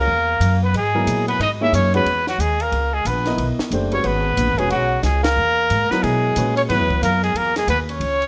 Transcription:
Already playing: A#3 A#4
0.07 E2
0.40 F#2, hi-hat pedal, ride
0.62 B3 B4
0.73 G#2 G#3 G#4, ride
0.95 F#3 B3 E4 A#4
1.07 A#2, hi-hat pedal, ride
1.28 B3 B4, ride
1.39 G#2 D#4 D#5, ride
1.61 A#3 D#4 E4 G#4 C#5 E5
1.72 F#2 C#4 C#5, hi-hat pedal, ride
1.94 G#3 B3 C#4 F#4 B4 C#5, ride
2.05 E2, ride
2.27 F#3 F#4, snare
2.38 D#2 G#3 G#4, hi-hat pedal, ride
2.60 A#3 A#4, ride
2.72 C#2, ride
2.94 G#3 G#4
3.05 A#1 B3 B4, hi-hat pedal, ride
3.25 B3 E4 A#4 D#5, snare, ride
3.38 B1, ride
3.58 muted upright bass stroke, snare
3.71 F#1 A3 D4 G4 C5, hi-hat pedal, ride
3.92 G#3 C#4 F#4 B4 C#5, ride
4.04 G#1 B3 B4, ride
4.37 A#1, hi-hat pedal, ride
4.48 G#1
4.57 E1 G#3 C#4 F#4 G#4 B4, ride
4.70 B1 F#3 F#4, ride
5.02 C#2 G#3 G#4, snare, hi-hat pedal, ride
5.23 A#3 A#4, snare, ride
5.36 E2
5.70 G#2, hi-hat pedal, ride
5.89 F#3 B3 E4 B4, muted upright bass stroke, snare
5.93 A#4
6.02 B2 G#3 G#4, ride
6.36 A#2 G#3 C#4 F#4 B4, hi-hat pedal, ride
6.56 C#4 C#5, ride
6.68 G#2 F#3 B3 E4 B4, ride
6.80 E2
6.90 C#2, kick
7.02 F#2 A#3 A#4, hi-hat pedal, ride
7.23 G#3 G#4, ride
7.34 E2 A#3 A#4, ride
7.56 G#3 G#4, snare, ride
7.67 D#2 B3 B4, hi-hat pedal, ride
7.89 C#4 C#5, ride
8.00 C#2, ride
8.22 ride

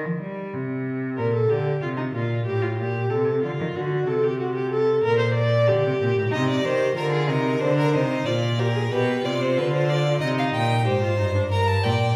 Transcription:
0.05 F3
0.21 G3
0.53 C3
1.17 A#2 A#4
1.34 A4
1.50 D3 G4
1.82 C3 F4
1.97 D#4
2.14 A#2 F4
2.46 A2 G4
2.62 F4
2.79 A#2 G4
3.10 C3 A4
3.43 D3 F4
3.60 D#3
3.75 D3 F#4
4.08 C3 A4
4.24 G4
4.40 F#4
4.55 G4
4.72 A4
5.04 A#2 A#4
5.19 C5
5.35 D5
5.68 D3 G4
5.85 C3
6.01 A#2
6.17 A2
6.32 C3 D#4 D#5
6.48 D5
6.64 D#3 G4 C5
6.96 D3 F4 A#4
7.12 G#4
7.28 C3 D#4 A#4
7.61 D3 D4 C5
7.78 A#4
7.93 C3 D#4 C5
8.26 A#2 F4 D5
8.59 G4 A#4
8.75 G#4
8.92 B2 G4 B4
9.24 C3 F4 D5
9.41 C5
9.57 D3 B4
9.73 C5
9.89 D5
10.21 C3 D#4 D#5
10.38 F5
10.54 A#2 G5
10.86 G#2 G4 C5
11.03 F4
11.19 G2 D#4
11.35 D4
11.51 G2 A#4 A#5
11.68 A5
11.84 A#2 D5 G5

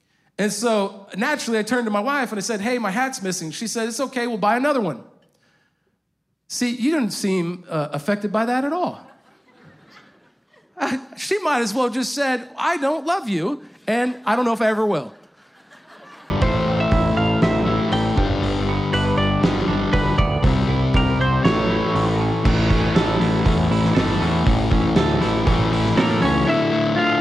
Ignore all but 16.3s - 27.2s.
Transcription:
Already playing: D3 G3 B3 D4 D5
16.41 A1 A2 E3 A3 C5, kick, open hi-hat
16.66 A1 C4
16.80 E5
16.91 A1 E4, kick, open hi-hat
17.17 A1 A3 F5
17.42 A1 C4 E5, snare, open hi-hat
17.65 A2 E3 A3 E4
17.89 A1 A2 E3 A3 G5, open hi-hat
18.15 G1 G2 D3 G3, kick
18.42 G1 G2, open hi-hat
18.68 B3
18.93 G1 D4 B4, open hi-hat
19.17 G1 G3 D5
19.41 G1 G2 D3 B3, snare, open hi-hat
19.45 G3
19.67 G1 G2 D3 G3 D4
19.93 G1 G3 B4, kick, open hi-hat
20.18 D2 B3 D5, kick
20.42 C2 C3 G3 C4, kick, open hi-hat
20.68 C2 E4
20.94 C2 G4 A#4, kick, open hi-hat
21.19 C2 C4 C5
21.43 A1 A2 E3 A3 C#5, snare, open hi-hat
21.70 E4
21.95 A1 A3, open hi-hat
22.21 C#4
22.44 A1 A2 E3 A3, kick, crash
22.69 A2 E3 A3 C#4, kick, open hi-hat
22.95 A1 A2 E3 A3 A4, snare, open hi-hat
23.19 A1 A2 E3 A3 E4, open hi-hat
23.44 E2 A2 E3 A3 C#4, kick, open hi-hat
23.70 A1 A2 E3 A3 E4, open hi-hat
23.84 snare
23.95 G1 A2 E3 A3 A4, snare, open hi-hat
24.20 E2 A2 E3 A3 C#4, open hi-hat
24.45 A1 A2 E3 A3, kick, open hi-hat
24.71 A1 A2 E3 A3 C#4, kick, open hi-hat
24.95 D2 A2 E3 A3 A4, snare, open hi-hat
25.19 A2 E3 A3 E4, snare, open hi-hat
25.23 A1
25.46 A1 A2 E3 A3 C#4, kick, open hi-hat
25.71 A1 A2 E3 A3 E4, open hi-hat
25.86 snare
25.97 A2 E3 A3 A#3 A4 A#4, snare, open hi-hat
26.22 C#2 A2 E3 A3 C#4 C#5, open hi-hat
26.46 D2 A2 D3 E4 E5
26.71 D2 A2 D3
26.96 D2 A2 D3 F4 F5

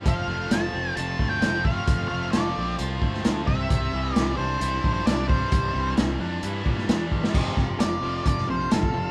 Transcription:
Already playing: C4
0.05 F1 F3 F5, kick, closed hi-hat
0.28 F1 A3
0.51 F1 F3 A5, snare, closed hi-hat
0.73 F1 C4
0.96 F1 F3 F4 A5, closed hi-hat
1.19 D2 A3 C4, kick
1.29 G5
1.41 F1 F3 C4, snare, closed hi-hat
1.64 A3 F5, kick
1.88 F1 F3, kick, closed hi-hat
2.08 F1 A3 F5
2.32 F1 F3 D5, snare, closed hi-hat
2.56 A#1 C4
2.78 C2 F3 F4, closed hi-hat
3.01 D2 A3 C4, kick
3.14 snare
3.24 D2 F3 C4, snare, closed hi-hat
3.47 C2 C3 E5, kick
3.70 C2 C3, kick, closed hi-hat
3.92 C2 E3 G3
4.14 C2 E3 D5, snare, closed hi-hat
4.37 C2 D4 C5
4.61 C2 E3 E4, closed hi-hat
4.84 A#1 G3 D4, kick
4.94 C5
5.06 C2 E3 D4 D5, snare, closed hi-hat
5.28 G3 C5, kick
5.52 C2 C3, kick, closed hi-hat
5.75 C2 E3 G3
5.97 C2 E3, snare, closed hi-hat
6.20 F2 D4
6.43 G2 E3 E4, closed hi-hat
6.66 A#2 G3 D4, kick
6.78 snare
6.88 E2 E3 D4, snare, closed hi-hat
7.11 G3, kick
7.24 snare
7.33 F1 F2 C3 F3 F4 A4 C5 F5, kick, crash
7.57 F1 F2 C3, kick, snare
7.79 F1 F2 C3 D5, snare, closed hi-hat
8.02 F1 F2 C3 F3
8.24 F1 F2 C3 D5, kick, closed hi-hat
8.38 snare
8.47 A#1 F2 C3 C5
8.70 F1 F2 C3 A4, snare, closed hi-hat
8.83 kick
8.94 F1 F2 C3

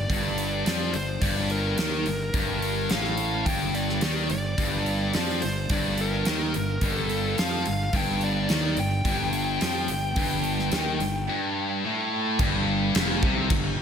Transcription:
Already playing: D5
0.09 G1 G2, kick, open hi-hat
0.38 open hi-hat
0.66 F2 F3 D5, snare, open hi-hat
0.93 G1 G2 C5, open hi-hat
1.22 G1 G2 D5, kick, open hi-hat
1.50 A#4, open hi-hat
1.78 D#2 D#3, snare, open hi-hat
2.06 G1 G2, open hi-hat
2.34 G1 G2, kick, open hi-hat
2.62 open hi-hat
2.90 A1 A2 F5, snare, open hi-hat
3.05 snare
3.17 open hi-hat
3.46 G1 G2 G5, kick, open hi-hat
3.75 D5, open hi-hat
3.89 snare
4.01 D#2 D#3, snare, open hi-hat
4.30 G1 G2 D5, open hi-hat
4.58 G1 G2, kick, open hi-hat
4.86 open hi-hat
5.14 F2 F3 D5, snare, open hi-hat
5.29 snare
5.42 G1 G2 C5, open hi-hat
5.69 G1 G2 D5, kick, open hi-hat
5.98 A#4, open hi-hat
6.25 D#2 D#3, snare, open hi-hat
6.54 G1 G2, open hi-hat
6.81 G1 G2, kick, open hi-hat
6.94 A4
7.09 open hi-hat
7.38 F2 F3 F5, snare, open hi-hat
7.66 G1 G2, open hi-hat
7.93 G1 G2 G5, kick, open hi-hat
8.21 D5, open hi-hat
8.49 D#2 D#3, snare, open hi-hat
8.77 G1 G2 G5, open hi-hat
9.05 G1 G2, kick, open hi-hat
9.33 open hi-hat
9.61 F2 F3, snare, open hi-hat
9.88 G1 G2, open hi-hat
10.16 G1 G2, kick, open hi-hat
10.44 open hi-hat
10.59 snare
10.72 D#2 D#3, snare, open hi-hat
11.00 G1 G2, open hi-hat
11.30 G2
11.85 A2
12.39 G1 G2, kick, crash
12.95 F1 F2, snare, crash
13.23 C2 C3, kick
13.50 G1 G2, kick, crash

